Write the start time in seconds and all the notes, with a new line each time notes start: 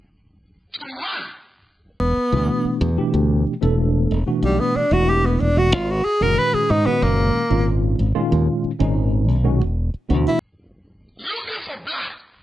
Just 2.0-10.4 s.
Already playing: E1 B3
2.17 muted fingered electric bass stroke
2.32 D2 B2 E3 A3 D4 F#4
2.65 muted fingered electric bass stroke
2.81 E2
2.97 B2 E3 A3 D4 G4, muted fingered electric bass stroke
3.14 D2
3.47 muted fingered electric bass stroke
3.61 E1 B2 E3 A3 D4 A4
4.11 E1
4.26 B2 E3 A3 D4 F#4, muted fingered electric bass stroke
4.42 B1 G3
4.60 B3
4.75 D4, muted fingered electric bass stroke
4.91 E1 B2 E3 A3 D4 E4 F#4
5.10 G4
5.26 B3
5.40 E1 D4
5.55 B2 E3 A3 D4 F#4
5.72 G#1 F4
5.90 F#4
6.05 G#4
6.20 F#1 A#2 D#3 G#3 C#4 F#4 A#4
6.38 B4
6.54 G#4, muted fingered electric bass stroke
6.70 G#2 D#4
6.85 A#2 D#3 G#3 B3 C#4 F#4, muted fingered electric bass stroke
7.02 F#1 A#3
7.35 muted fingered electric bass stroke
7.50 G#1 A#2 D#3 G#3 C#4 F4
7.99 G#1
8.14 A#2 D#3 G#3 C#4 F4, muted fingered electric bass stroke
8.32 D#2
8.64 muted fingered electric bass stroke
8.79 G#1 A#2 D#3 G#3 C#4 D#4
9.28 B1
9.44 A#2 D#3 G#3 C#4 F#4
9.62 E1
9.94 muted fingered electric bass stroke
10.09 D2 B2 E3 A3 D4 F#4
10.28 E4